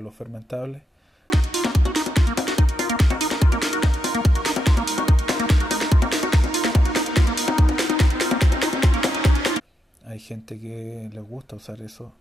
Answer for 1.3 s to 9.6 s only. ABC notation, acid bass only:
X:1
M:4/4
L:1/16
Q:1/4=144
K:Ebm
V:1 name="Acid bass"
E z F B, z G E z F B, z G E z F B, | z G E z F B, z G E z F B, z G E z | F B, z G E z F B, z G E z F B, z G | E z F B, z G E z F B, z E E2 F E |
E z F B, z E E z F B, z E E z F B, |]